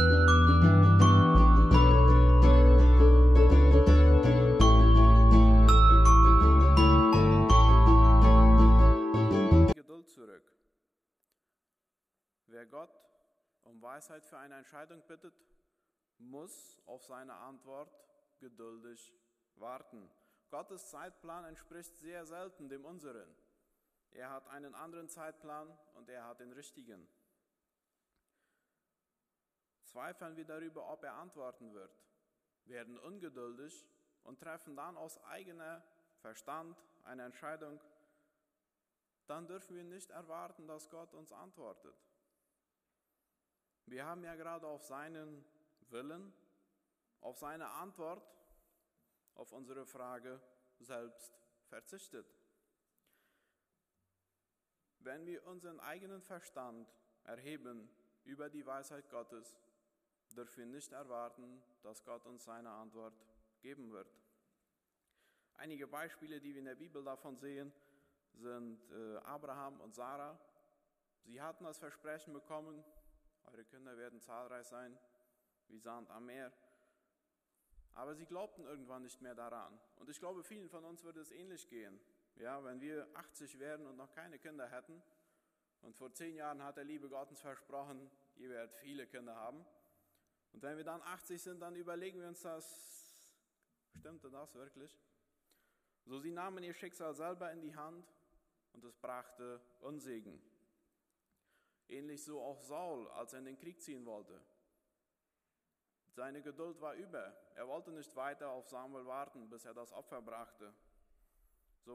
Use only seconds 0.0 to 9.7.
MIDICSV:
0, 0, Header, 1, 4, 480
1, 0, Start_track
1, 0, Tempo, 722892
1, 1139, Time_signature, 4, 2, 24, 8
1, 6459, End_track
2, 0, Start_track
2, 0, Title_t, "Glockenspiel"
2, 0, Program_c, 0, 9
2, 0, Note_on_c, 0, 90, 94
2, 185, Note_on_c, 0, 86, 85
2, 192, Note_off_c, 0, 90, 0
2, 636, Note_off_c, 0, 86, 0
2, 675, Note_on_c, 0, 85, 81
2, 1157, Note_on_c, 0, 83, 72
2, 1161, Note_off_c, 0, 85, 0
2, 2082, Note_off_c, 0, 83, 0
2, 3062, Note_on_c, 0, 85, 86
2, 3775, Note_on_c, 0, 88, 99
2, 3803, Note_off_c, 0, 85, 0
2, 4020, Note_on_c, 0, 85, 89
2, 4025, Note_off_c, 0, 88, 0
2, 4474, Note_off_c, 0, 85, 0
2, 4496, Note_on_c, 0, 83, 85
2, 4732, Note_on_c, 0, 81, 75
2, 4746, Note_off_c, 0, 83, 0
2, 4978, Note_on_c, 0, 85, 82
2, 4984, Note_off_c, 0, 81, 0
2, 6392, Note_off_c, 0, 85, 0
2, 6459, End_track
3, 0, Start_track
3, 0, Title_t, "Steel-string acoustic guitar"
3, 0, Program_c, 1, 25
3, 0, Note_on_c, 1, 52, 58
3, 0, Note_on_c, 1, 59, 46
3, 0, Note_on_c, 1, 62, 52
3, 67, Note_on_c, 1, 67, 42
3, 70, Note_off_c, 1, 62, 0
3, 73, Note_off_c, 1, 52, 0
3, 78, Note_off_c, 1, 59, 0
3, 78, Note_on_c, 1, 62, 47
3, 88, Note_on_c, 1, 59, 38
3, 305, Note_off_c, 1, 67, 0
3, 310, Note_off_c, 1, 62, 0
3, 313, Note_on_c, 1, 67, 51
3, 318, Note_on_c, 1, 62, 52
3, 319, Note_off_c, 1, 59, 0
3, 326, Note_on_c, 1, 59, 41
3, 408, Note_on_c, 1, 52, 66
3, 411, Note_off_c, 1, 59, 0
3, 414, Note_off_c, 1, 62, 0
3, 419, Note_on_c, 1, 59, 57
3, 420, Note_off_c, 1, 67, 0
3, 422, Note_on_c, 1, 62, 64
3, 428, Note_on_c, 1, 67, 63
3, 543, Note_off_c, 1, 67, 0
3, 546, Note_off_c, 1, 52, 0
3, 551, Note_off_c, 1, 59, 0
3, 551, Note_on_c, 1, 67, 54
3, 552, Note_off_c, 1, 62, 0
3, 560, Note_on_c, 1, 62, 45
3, 570, Note_on_c, 1, 59, 41
3, 654, Note_off_c, 1, 59, 0
3, 656, Note_off_c, 1, 62, 0
3, 657, Note_on_c, 1, 52, 74
3, 659, Note_off_c, 1, 67, 0
3, 662, Note_on_c, 1, 59, 71
3, 664, Note_on_c, 1, 62, 81
3, 668, Note_on_c, 1, 67, 81
3, 892, Note_off_c, 1, 52, 0
3, 900, Note_on_c, 1, 52, 50
3, 901, Note_off_c, 1, 59, 0
3, 902, Note_off_c, 1, 62, 0
3, 904, Note_off_c, 1, 67, 0
3, 909, Note_on_c, 1, 59, 60
3, 914, Note_on_c, 1, 62, 63
3, 918, Note_on_c, 1, 67, 59
3, 1019, Note_off_c, 1, 67, 0
3, 1027, Note_on_c, 1, 67, 41
3, 1029, Note_off_c, 1, 62, 0
3, 1031, Note_off_c, 1, 52, 0
3, 1036, Note_off_c, 1, 59, 0
3, 1037, Note_on_c, 1, 62, 40
3, 1044, Note_on_c, 1, 59, 35
3, 1126, Note_off_c, 1, 59, 0
3, 1129, Note_off_c, 1, 62, 0
3, 1134, Note_on_c, 1, 59, 76
3, 1137, Note_off_c, 1, 67, 0
3, 1137, Note_on_c, 1, 62, 82
3, 1145, Note_on_c, 1, 69, 91
3, 1145, Note_on_c, 1, 73, 82
3, 1257, Note_off_c, 1, 73, 0
3, 1264, Note_off_c, 1, 69, 0
3, 1265, Note_on_c, 1, 73, 53
3, 1269, Note_off_c, 1, 59, 0
3, 1270, Note_off_c, 1, 62, 0
3, 1272, Note_on_c, 1, 69, 43
3, 1283, Note_on_c, 1, 62, 39
3, 1374, Note_off_c, 1, 62, 0
3, 1376, Note_off_c, 1, 73, 0
3, 1378, Note_on_c, 1, 59, 53
3, 1380, Note_off_c, 1, 69, 0
3, 1382, Note_on_c, 1, 62, 55
3, 1390, Note_on_c, 1, 69, 55
3, 1394, Note_on_c, 1, 73, 61
3, 1598, Note_off_c, 1, 59, 0
3, 1602, Note_off_c, 1, 62, 0
3, 1604, Note_off_c, 1, 69, 0
3, 1606, Note_on_c, 1, 59, 81
3, 1609, Note_off_c, 1, 73, 0
3, 1610, Note_on_c, 1, 62, 84
3, 1612, Note_on_c, 1, 69, 82
3, 1617, Note_on_c, 1, 73, 91
3, 1840, Note_off_c, 1, 59, 0
3, 1846, Note_off_c, 1, 62, 0
3, 1848, Note_on_c, 1, 59, 56
3, 1850, Note_off_c, 1, 69, 0
3, 1854, Note_on_c, 1, 62, 61
3, 1856, Note_off_c, 1, 73, 0
3, 1858, Note_on_c, 1, 69, 61
3, 1864, Note_on_c, 1, 73, 69
3, 1965, Note_off_c, 1, 73, 0
3, 1973, Note_on_c, 1, 73, 53
3, 1976, Note_off_c, 1, 69, 0
3, 1983, Note_off_c, 1, 62, 0
3, 1984, Note_on_c, 1, 69, 47
3, 1986, Note_off_c, 1, 59, 0
3, 1991, Note_on_c, 1, 62, 47
3, 2218, Note_off_c, 1, 73, 0
3, 2226, Note_off_c, 1, 69, 0
3, 2226, Note_on_c, 1, 73, 60
3, 2231, Note_off_c, 1, 62, 0
3, 2234, Note_on_c, 1, 69, 54
3, 2243, Note_on_c, 1, 62, 50
3, 2322, Note_on_c, 1, 59, 64
3, 2324, Note_off_c, 1, 62, 0
3, 2326, Note_off_c, 1, 69, 0
3, 2329, Note_off_c, 1, 73, 0
3, 2332, Note_on_c, 1, 62, 65
3, 2334, Note_on_c, 1, 69, 66
3, 2337, Note_on_c, 1, 73, 78
3, 2455, Note_off_c, 1, 73, 0
3, 2463, Note_off_c, 1, 59, 0
3, 2463, Note_off_c, 1, 69, 0
3, 2463, Note_on_c, 1, 73, 53
3, 2468, Note_off_c, 1, 62, 0
3, 2471, Note_on_c, 1, 69, 58
3, 2477, Note_on_c, 1, 62, 49
3, 2561, Note_off_c, 1, 62, 0
3, 2565, Note_off_c, 1, 73, 0
3, 2565, Note_on_c, 1, 59, 85
3, 2567, Note_off_c, 1, 69, 0
3, 2569, Note_on_c, 1, 62, 87
3, 2573, Note_on_c, 1, 73, 100
3, 2575, Note_on_c, 1, 69, 77
3, 2801, Note_off_c, 1, 59, 0
3, 2803, Note_off_c, 1, 62, 0
3, 2809, Note_off_c, 1, 69, 0
3, 2809, Note_on_c, 1, 59, 60
3, 2811, Note_on_c, 1, 62, 67
3, 2815, Note_off_c, 1, 73, 0
3, 2817, Note_on_c, 1, 69, 74
3, 2823, Note_on_c, 1, 73, 75
3, 3048, Note_off_c, 1, 59, 0
3, 3051, Note_on_c, 1, 57, 83
3, 3052, Note_off_c, 1, 62, 0
3, 3053, Note_off_c, 1, 73, 0
3, 3055, Note_on_c, 1, 64, 79
3, 3058, Note_off_c, 1, 69, 0
3, 3060, Note_on_c, 1, 67, 92
3, 3061, Note_on_c, 1, 73, 82
3, 3170, Note_off_c, 1, 73, 0
3, 3178, Note_on_c, 1, 73, 51
3, 3182, Note_off_c, 1, 67, 0
3, 3187, Note_off_c, 1, 64, 0
3, 3188, Note_off_c, 1, 57, 0
3, 3190, Note_on_c, 1, 67, 50
3, 3195, Note_on_c, 1, 64, 39
3, 3284, Note_off_c, 1, 64, 0
3, 3284, Note_on_c, 1, 57, 53
3, 3289, Note_off_c, 1, 67, 0
3, 3292, Note_on_c, 1, 64, 64
3, 3293, Note_off_c, 1, 73, 0
3, 3297, Note_on_c, 1, 67, 64
3, 3301, Note_on_c, 1, 73, 69
3, 3519, Note_off_c, 1, 57, 0
3, 3527, Note_off_c, 1, 64, 0
3, 3527, Note_on_c, 1, 57, 72
3, 3530, Note_off_c, 1, 67, 0
3, 3534, Note_off_c, 1, 73, 0
3, 3535, Note_on_c, 1, 64, 83
3, 3538, Note_on_c, 1, 67, 80
3, 3542, Note_on_c, 1, 73, 89
3, 3762, Note_off_c, 1, 57, 0
3, 3770, Note_off_c, 1, 64, 0
3, 3770, Note_on_c, 1, 57, 57
3, 3773, Note_off_c, 1, 67, 0
3, 3777, Note_off_c, 1, 73, 0
3, 3778, Note_on_c, 1, 64, 55
3, 3781, Note_on_c, 1, 67, 50
3, 3785, Note_on_c, 1, 73, 55
3, 3902, Note_off_c, 1, 73, 0
3, 3907, Note_off_c, 1, 57, 0
3, 3910, Note_on_c, 1, 73, 45
3, 3911, Note_off_c, 1, 64, 0
3, 3913, Note_off_c, 1, 67, 0
3, 3921, Note_on_c, 1, 67, 39
3, 3927, Note_on_c, 1, 64, 39
3, 4138, Note_off_c, 1, 73, 0
3, 4146, Note_on_c, 1, 73, 51
3, 4147, Note_off_c, 1, 67, 0
3, 4155, Note_on_c, 1, 67, 50
3, 4158, Note_off_c, 1, 64, 0
3, 4165, Note_on_c, 1, 64, 44
3, 4251, Note_on_c, 1, 57, 56
3, 4254, Note_off_c, 1, 64, 0
3, 4257, Note_off_c, 1, 73, 0
3, 4260, Note_off_c, 1, 67, 0
3, 4262, Note_on_c, 1, 64, 66
3, 4268, Note_on_c, 1, 67, 61
3, 4270, Note_on_c, 1, 73, 62
3, 4378, Note_off_c, 1, 73, 0
3, 4386, Note_on_c, 1, 73, 50
3, 4388, Note_off_c, 1, 57, 0
3, 4390, Note_off_c, 1, 67, 0
3, 4393, Note_off_c, 1, 64, 0
3, 4398, Note_on_c, 1, 67, 47
3, 4403, Note_on_c, 1, 64, 43
3, 4488, Note_off_c, 1, 64, 0
3, 4491, Note_off_c, 1, 67, 0
3, 4491, Note_on_c, 1, 57, 75
3, 4496, Note_on_c, 1, 64, 77
3, 4497, Note_off_c, 1, 73, 0
3, 4499, Note_on_c, 1, 67, 82
3, 4505, Note_on_c, 1, 73, 80
3, 4727, Note_off_c, 1, 57, 0
3, 4732, Note_off_c, 1, 64, 0
3, 4735, Note_on_c, 1, 57, 67
3, 4737, Note_off_c, 1, 67, 0
3, 4740, Note_on_c, 1, 64, 61
3, 4743, Note_off_c, 1, 73, 0
3, 4745, Note_on_c, 1, 67, 64
3, 4750, Note_on_c, 1, 73, 60
3, 4963, Note_off_c, 1, 57, 0
3, 4970, Note_off_c, 1, 64, 0
3, 4971, Note_on_c, 1, 57, 77
3, 4973, Note_off_c, 1, 67, 0
3, 4975, Note_off_c, 1, 73, 0
3, 4978, Note_on_c, 1, 64, 84
3, 4981, Note_on_c, 1, 67, 82
3, 4983, Note_on_c, 1, 73, 96
3, 5095, Note_off_c, 1, 73, 0
3, 5103, Note_on_c, 1, 73, 50
3, 5108, Note_off_c, 1, 57, 0
3, 5108, Note_off_c, 1, 67, 0
3, 5111, Note_off_c, 1, 64, 0
3, 5116, Note_on_c, 1, 67, 43
3, 5123, Note_on_c, 1, 64, 42
3, 5216, Note_off_c, 1, 64, 0
3, 5216, Note_off_c, 1, 73, 0
3, 5218, Note_on_c, 1, 57, 54
3, 5221, Note_off_c, 1, 67, 0
3, 5224, Note_on_c, 1, 64, 59
3, 5229, Note_on_c, 1, 67, 67
3, 5234, Note_on_c, 1, 73, 63
3, 5447, Note_off_c, 1, 57, 0
3, 5454, Note_off_c, 1, 64, 0
3, 5454, Note_on_c, 1, 57, 76
3, 5457, Note_off_c, 1, 67, 0
3, 5462, Note_on_c, 1, 64, 68
3, 5464, Note_off_c, 1, 73, 0
3, 5465, Note_on_c, 1, 67, 80
3, 5472, Note_on_c, 1, 73, 84
3, 5689, Note_off_c, 1, 57, 0
3, 5697, Note_on_c, 1, 57, 57
3, 5699, Note_off_c, 1, 64, 0
3, 5703, Note_off_c, 1, 67, 0
3, 5706, Note_off_c, 1, 73, 0
3, 5707, Note_on_c, 1, 64, 64
3, 5711, Note_on_c, 1, 67, 61
3, 5719, Note_on_c, 1, 73, 64
3, 5826, Note_off_c, 1, 73, 0
3, 5831, Note_off_c, 1, 57, 0
3, 5834, Note_on_c, 1, 73, 55
3, 5836, Note_off_c, 1, 64, 0
3, 5838, Note_off_c, 1, 67, 0
3, 5845, Note_on_c, 1, 67, 47
3, 5851, Note_on_c, 1, 64, 42
3, 6061, Note_off_c, 1, 73, 0
3, 6069, Note_off_c, 1, 67, 0
3, 6069, Note_on_c, 1, 73, 56
3, 6077, Note_on_c, 1, 67, 49
3, 6078, Note_off_c, 1, 64, 0
3, 6086, Note_on_c, 1, 64, 46
3, 6178, Note_off_c, 1, 73, 0
3, 6180, Note_on_c, 1, 57, 65
3, 6181, Note_off_c, 1, 64, 0
3, 6183, Note_off_c, 1, 67, 0
3, 6189, Note_on_c, 1, 64, 59
3, 6193, Note_on_c, 1, 67, 68
3, 6203, Note_on_c, 1, 73, 72
3, 6307, Note_off_c, 1, 73, 0
3, 6312, Note_off_c, 1, 57, 0
3, 6313, Note_off_c, 1, 67, 0
3, 6315, Note_on_c, 1, 73, 55
3, 6316, Note_off_c, 1, 64, 0
3, 6321, Note_on_c, 1, 67, 49
3, 6333, Note_on_c, 1, 64, 47
3, 6421, Note_off_c, 1, 64, 0
3, 6421, Note_off_c, 1, 73, 0
3, 6424, Note_off_c, 1, 67, 0
3, 6428, Note_on_c, 1, 57, 80
3, 6429, Note_on_c, 1, 64, 90
3, 6433, Note_on_c, 1, 67, 79
3, 6437, Note_on_c, 1, 73, 95
3, 6459, Note_off_c, 1, 57, 0
3, 6459, Note_off_c, 1, 64, 0
3, 6459, Note_off_c, 1, 67, 0
3, 6459, Note_off_c, 1, 73, 0
3, 6459, End_track
4, 0, Start_track
4, 0, Title_t, "Analog synth bass"
4, 0, Program_c, 2, 38
4, 0, Note_on_c, 2, 40, 106
4, 414, Note_on_c, 2, 43, 95
4, 424, Note_off_c, 2, 40, 0
4, 800, Note_off_c, 2, 43, 0
4, 894, Note_on_c, 2, 33, 96
4, 1088, Note_off_c, 2, 33, 0
4, 1133, Note_on_c, 2, 35, 114
4, 2310, Note_off_c, 2, 35, 0
4, 2332, Note_on_c, 2, 37, 94
4, 2527, Note_off_c, 2, 37, 0
4, 2573, Note_on_c, 2, 38, 79
4, 2768, Note_off_c, 2, 38, 0
4, 2814, Note_on_c, 2, 35, 92
4, 3008, Note_off_c, 2, 35, 0
4, 3052, Note_on_c, 2, 33, 117
4, 4230, Note_off_c, 2, 33, 0
4, 4259, Note_on_c, 2, 37, 81
4, 4644, Note_off_c, 2, 37, 0
4, 4740, Note_on_c, 2, 31, 90
4, 4932, Note_off_c, 2, 31, 0
4, 4979, Note_on_c, 2, 33, 102
4, 5913, Note_off_c, 2, 33, 0
4, 6068, Note_on_c, 2, 45, 99
4, 6156, Note_off_c, 2, 45, 0
4, 6181, Note_on_c, 2, 43, 90
4, 6286, Note_off_c, 2, 43, 0
4, 6318, Note_on_c, 2, 40, 92
4, 6402, Note_off_c, 2, 40, 0
4, 6416, Note_on_c, 2, 33, 44
4, 6459, Note_off_c, 2, 33, 0
4, 6459, End_track
0, 0, End_of_file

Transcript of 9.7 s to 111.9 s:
Geduld zurück. Wer Gott um Weisheit für eine Entscheidung bittet, muss auf seine Antwort geduldig warten. Gottes Zeitplan entspricht sehr selten dem unseren. Er hat einen anderen Zeitplan und er hat den richtigen. Zweifeln wir darüber, ob er antworten wird, werden ungeduldig und treffen dann aus eigener Verstand eine Entscheidung, dann dürfen wir nicht erwarten, dass Gott uns antwortet. Wir haben ja gerade auf seinen Willen, auf seine Antwort auf unsere Frage selbst verzichtet. Wenn wir unseren eigenen Verstand erheben über die Weisheit Gottes, dürfen wir nicht erwarten, dass Gott uns seine Antwort geben wird. Einige Beispiele, die wir in der Bibel davon sehen, sind äh, Abraham und Sarah. Sie hatten das Versprechen bekommen, eure Kinder werden zahlreich sein, wie Sand am Meer. Aber sie glaubten irgendwann nicht mehr daran. Und ich glaube, vielen von uns würde es ähnlich gehen. Ja, wenn wir 80 wären und noch keine Kinder hätten, und vor zehn Jahren hat der liebe Gott uns versprochen, ihr werdet viele Kinder haben. Und wenn wir dann 80 sind, dann überlegen wir uns das, stimmte das wirklich? So sie nahmen ihr Schicksal selber in die Hand und es brachte Unsegen. Ähnlich so auch Saul, als er in den Krieg ziehen wollte. Seine Geduld war über. Er wollte nicht weiter auf Samuel warten, bis er das Opfer brachte. So